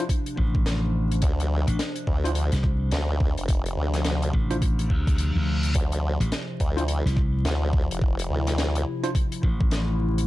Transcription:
0.00 10.26 C3 medium
0.00 10.26 F3 medium
0.00 5.75 D4 medium
0.09 kick loud
0.09 closed hi-hat medium
0.26 closed hi-hat soft
0.37 1.21 A1 loud
0.37 kick medium
0.55 kick medium
0.66 snare loud
0.66 closed hi-hat medium
1.11 closed hi-hat medium
1.22 1.65 D2 loud
1.22 kick loud
1.22 closed hi-hat medium
1.40 closed hi-hat soft
1.67 1.77 A1 loud
1.67 cross-stick medium
1.67 closed hi-hat medium
1.79 snare loud
1.79 closed hi-hat medium
1.96 closed hi-hat soft
2.07 2.50 D2 loud
2.07 kick medium
2.24 2.30 D4 medium
2.24 2.30 E4 medium
2.24 2.30 F4 medium
2.24 2.30 C5 loud
2.24 cross-stick soft
2.24 closed hi-hat medium
2.35 closed hi-hat medium
2.52 2.90 C2 medium
2.52 snare soft
2.52 closed hi-hat medium
2.63 kick loud
2.63 cross-stick medium
2.91 3.35 D2 loud
2.91 snare loud
2.91 closed hi-hat medium
3.20 kick loud
3.37 3.75 F1 medium
3.37 closed hi-hat medium
3.48 kick loud
3.48 closed hi-hat medium
3.66 closed hi-hat medium
3.77 4.32 D2 medium
3.94 cross-stick medium
3.94 snare soft
3.94 closed hi-hat medium
4.05 snare loud
4.05 closed hi-hat medium
4.22 closed hi-hat soft
4.33 4.88 A1 loud
4.33 kick medium
4.50 4.56 D4 medium
4.50 4.56 E4 medium
4.50 4.56 F4 medium
4.50 4.56 C5 loud
4.50 cross-stick soft
4.50 closed hi-hat soft
4.62 kick loud
4.62 closed hi-hat medium
4.62 reverse cymbal medium
4.79 closed hi-hat medium
4.90 5.33 D2 medium
4.90 kick medium
5.07 kick loud
5.07 closed hi-hat medium
5.18 closed hi-hat medium
5.36 5.73 D2 medium
5.63 closed hi-hat medium
5.75 6.18 D2 medium
5.75 10.26 E4 loud
5.75 kick loud
5.75 closed hi-hat loud
5.92 closed hi-hat medium
6.20 6.30 A1 medium
6.20 cross-stick medium
6.20 closed hi-hat medium
6.32 snare loud
6.32 closed hi-hat medium
6.60 7.03 D2 loud
6.60 kick medium
6.60 closed hi-hat medium
6.77 6.82 D4 medium
6.77 6.82 E4 medium
6.77 6.82 F4 medium
6.77 6.82 C5 loud
6.77 cross-stick soft
6.77 closed hi-hat medium
6.88 closed hi-hat medium
7.06 7.43 C2 medium
7.06 snare soft
7.06 closed hi-hat medium
7.16 kick loud
7.16 cross-stick medium
7.45 7.88 D2 medium
7.45 snare loud
7.45 closed hi-hat medium
7.73 kick loud
7.90 8.28 F1 medium
7.90 closed hi-hat medium
8.02 kick loud
8.19 closed hi-hat medium
8.30 8.85 D2 medium
8.47 cross-stick medium
8.47 snare soft
8.47 closed hi-hat medium
8.58 snare loud
8.58 closed hi-hat medium
8.75 closed hi-hat medium
9.03 9.09 D4 medium
9.03 9.09 E4 medium
9.03 9.09 F4 medium
9.03 9.09 C5 loud
9.03 cross-stick soft
9.03 closed hi-hat medium
9.15 kick loud
9.15 closed hi-hat medium
9.32 closed hi-hat medium
9.43 10.26 A1 loud
9.43 kick medium
9.61 kick loud
9.71 snare loud
9.71 closed hi-hat medium
10.18 closed hi-hat medium

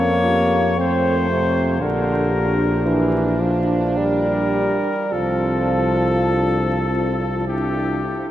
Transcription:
0.00 1.81 F2 medium
0.00 0.80 A#3 loud
0.00 0.27 C4 medium
0.00 0.26 F4 medium
0.00 0.77 C#5 loud
0.27 0.78 A#3 medium
0.27 0.78 G4 medium
0.77 1.80 A3 medium
0.77 1.28 C4 loud
0.77 1.78 A4 medium
0.77 1.78 C5 medium
1.30 1.82 C3 loud
1.79 4.82 A#1 medium
1.79 2.58 D3 loud
1.79 4.95 D4 loud
1.79 3.62 G4 medium
1.79 3.64 A#4 medium
2.85 3.42 E3 loud
3.40 3.99 F3 loud
3.94 5.13 G3 loud
3.94 5.13 G4 medium
3.94 5.14 A#4 medium
5.11 8.26 C2 medium
5.11 7.45 F3 loud
5.11 6.18 C4 medium
5.11 7.46 F4 medium
5.11 7.47 A4 medium
6.31 6.86 D4 medium
6.90 7.48 C4 medium
7.45 8.07 D4 medium
7.45 8.28 E4 medium
7.45 8.28 G4 medium
8.06 8.30 E4 medium

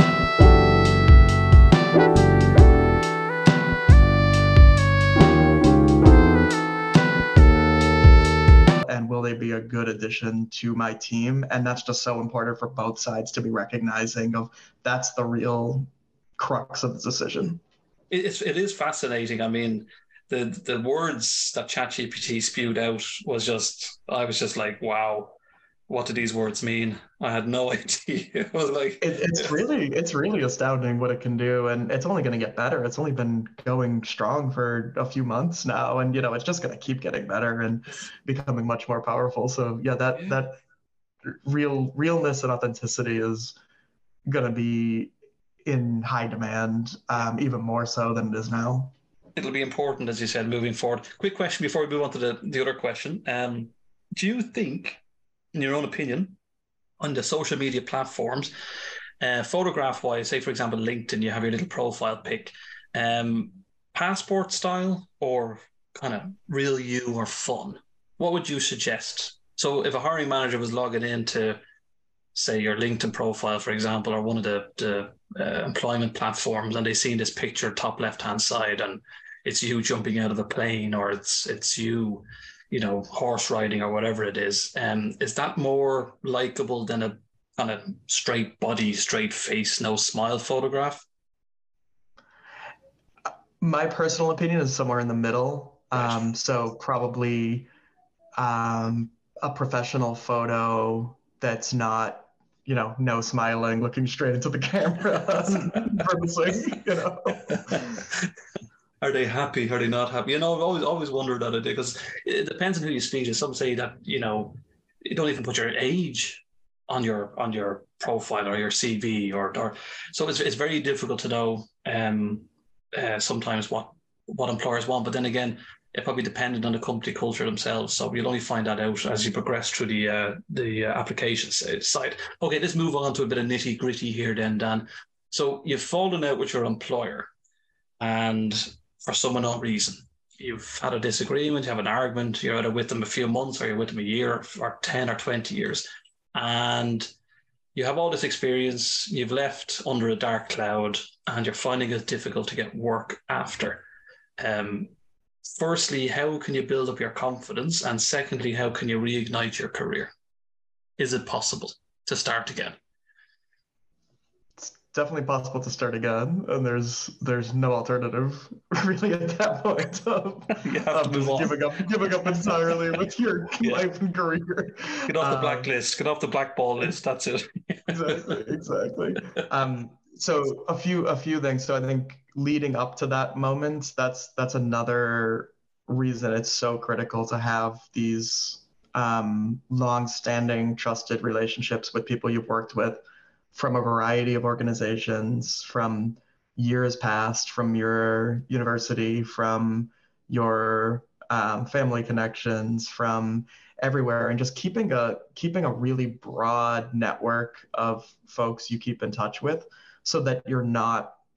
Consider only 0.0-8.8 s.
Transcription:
0.00 0.39 E3 medium
0.00 0.40 D4 medium
0.00 0.41 F#4 medium
0.00 0.43 G4 medium
0.00 0.44 A4 medium
0.00 1.73 E5 loud
0.23 muted fretless electric bass stroke soft
0.39 1.67 F#1 loud
0.39 1.54 E3 medium
0.39 1.55 D4 medium
0.39 1.56 F#4 medium
0.39 1.56 G4 medium
0.39 kick medium
0.39 closed hi-hat medium
0.44 1.57 A4 loud
0.85 closed hi-hat medium
1.08 kick loud
1.29 closed hi-hat medium
1.52 kick medium
1.52 closed hi-hat soft
1.72 1.96 D5 medium
1.72 snare loud
1.72 closed hi-hat medium
1.94 2.42 E3 medium
1.94 2.43 D4 medium
1.94 2.43 F#4 medium
1.94 2.44 G4 medium
1.99 2.45 A4 medium
1.99 2.06 B4 medium
2.15 2.51 F#1 medium
2.15 2.62 G4 medium
2.15 closed hi-hat medium
2.41 closed hi-hat soft
2.55 2.95 E1 medium
2.55 3.84 E3 medium
2.55 3.85 D4 medium
2.55 3.85 F#4 medium
2.55 3.86 G4 medium
2.55 kick loud
2.55 closed hi-hat medium
2.60 3.86 A4 medium
2.60 3.31 A4 medium
3.03 closed hi-hat medium
3.30 3.94 B4 medium
3.46 snare loud
3.46 closed hi-hat medium
3.72 muted fretless electric bass stroke soft
3.89 5.15 G1 medium
3.89 4.80 D5 loud
3.89 kick medium
3.89 closed hi-hat medium
4.33 closed hi-hat medium
4.56 kick loud
4.77 5.83 C#5 loud
4.77 closed hi-hat medium
5.01 closed hi-hat soft
5.16 5.56 D#2 medium
5.16 5.54 D#3 medium
5.16 5.55 C#4 medium
5.16 5.56 F4 medium
5.21 5.56 G4 medium
5.21 snare medium
5.21 closed hi-hat medium
5.61 6.00 C#2 medium
5.61 5.96 D#3 medium
5.61 5.97 C#4 medium
5.61 5.97 F4 medium
5.61 closed hi-hat medium
5.67 5.98 G4 medium
5.88 closed hi-hat soft
6.02 6.43 E2 medium
6.02 7.32 E3 medium
6.02 7.32 C4 medium
6.02 7.33 D#4 medium
6.02 7.34 F#4 medium
6.02 kick medium
6.02 closed hi-hat medium
6.07 7.34 A4 medium
6.07 6.36 C5 medium
6.35 6.55 B4 medium
6.51 6.95 A4 medium
6.51 closed hi-hat medium
6.94 7.40 B4 loud
6.94 snare medium
6.94 closed hi-hat medium
7.19 muted fretless electric bass stroke soft
7.36 8.63 D#2 loud
7.36 8.71 A4 loud
7.36 kick medium
7.36 closed hi-hat medium
7.81 closed hi-hat medium
8.04 kick medium
8.25 closed hi-hat medium
8.48 kick medium
8.48 closed hi-hat soft
8.67 8.83 D5 loud
8.67 snare loud
8.67 closed hi-hat medium

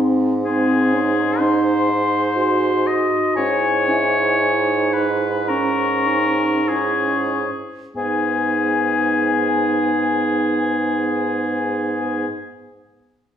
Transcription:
0.00 3.32 G#2 medium
0.00 0.39 C4 soft
0.00 0.40 D#4 soft
0.00 0.14 C6 soft
0.43 0.93 C4 medium
0.43 2.38 D#4 soft
0.43 1.40 G#4 medium
0.43 3.36 C6 soft
0.92 1.43 C#4 soft
1.39 1.88 D#4 soft
1.39 2.88 C5 medium
1.90 3.34 D#4 soft
2.36 3.36 F#4 soft
2.87 3.36 D#5 medium
3.35 7.48 G#2 medium
3.35 3.91 C#4 soft
3.35 5.51 E4 soft
3.35 4.95 C#5 medium
3.35 4.39 G#5 soft
3.89 4.42 E4 soft
4.40 5.49 D#4 soft
4.40 4.95 G#5 soft
4.93 5.50 B4 medium
4.93 5.51 B5 soft
5.48 6.53 C#4 soft
5.48 6.08 C#4 soft
5.48 6.70 A#4 medium
5.48 6.69 C#6 soft
6.07 6.69 D#4 soft
6.68 7.51 C#4 soft
6.68 7.51 E4 soft
6.68 7.80 G#4 soft
6.68 7.50 C#6 soft
7.95 12.27 G#2 soft
7.95 12.27 B3 soft
7.95 12.26 D#4 soft
7.95 12.28 G#4 soft
7.95 12.27 G#5 soft

